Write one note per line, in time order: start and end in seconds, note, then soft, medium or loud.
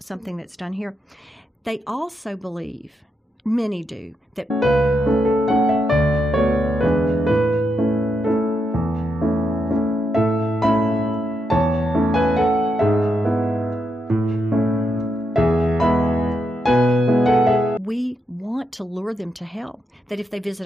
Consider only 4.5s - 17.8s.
4.50 4.60 C#4 soft
4.50 4.60 F#4 soft
4.50 4.63 C#5 medium
4.62 5.05 C#2 medium
4.62 5.27 B4 medium
5.06 5.46 A3 soft
5.06 5.46 C#4 soft
5.06 5.24 A4 soft
5.25 5.48 A4 medium
5.48 5.88 A3 soft
5.48 5.88 C#4 soft
5.48 5.88 A4 soft
5.48 5.70 F#5 medium
5.69 5.91 E5 medium
5.89 6.34 D2 soft
5.89 6.34 D5 medium
6.34 6.79 A3 soft
6.34 6.79 B3 soft
6.34 6.79 F#4 soft
6.34 6.82 C#5 medium
6.81 7.29 E2 soft
6.81 7.26 G#3 soft
6.81 7.26 D4 soft
6.81 7.27 E4 soft
6.81 7.25 B4 medium
7.27 7.76 A2 soft
7.27 8.25 B4 medium
7.78 8.23 A3 soft
7.78 8.23 C#4 soft
7.78 8.23 E4 soft
8.24 8.70 A3 soft
8.24 8.70 C#4 soft
8.24 8.71 E4 soft
8.24 9.70 A4 soft
8.74 9.20 E2 soft
9.21 9.66 A3 soft
9.21 9.66 C#4 soft
9.21 9.67 E4 soft
9.70 10.14 A3 soft
9.70 10.14 C#4 soft
9.70 10.14 E4 soft
10.14 10.63 A2 soft
10.14 10.60 A4 medium
10.14 10.62 E5 medium
10.62 11.48 A3 soft
10.62 11.48 C#4 soft
10.62 11.48 E4 soft
10.62 11.48 E5 medium
10.62 11.51 B5 medium
11.50 11.93 E2 medium
11.50 12.12 C#5 medium
11.50 12.15 A5 medium
11.94 12.78 A3 soft
11.94 12.78 C#4 soft
11.94 12.78 E4 soft
12.14 12.36 B4 medium
12.14 12.37 G#5 medium
12.36 12.79 A4 medium
12.36 12.81 F#5 medium
12.79 13.23 G#2 medium
12.79 15.12 G#4 medium
12.79 15.15 E5 medium
13.25 14.06 B3 soft
13.25 14.07 E4 soft
14.10 14.50 A2 medium
14.52 15.34 A3 soft
14.52 15.34 C#4 soft
14.52 15.34 E4 soft
15.36 15.81 E2 medium
15.36 15.79 G#4 medium
15.36 15.80 E5 medium
15.80 16.63 G#3 soft
15.80 16.64 B3 soft
15.80 16.64 E4 soft
15.80 16.63 E5 medium
15.80 16.66 B5 medium
16.66 17.06 B2 medium
16.66 17.24 B4 medium
16.66 17.27 G#5 medium
17.08 17.77 G#3 soft
17.08 17.77 B3 soft
17.08 17.77 E4 soft
17.26 17.47 A4 medium
17.26 17.48 F#5 medium
17.47 17.77 G#4 medium
17.47 17.77 E5 medium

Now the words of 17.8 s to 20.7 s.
we want to lure them to hell. That if they visit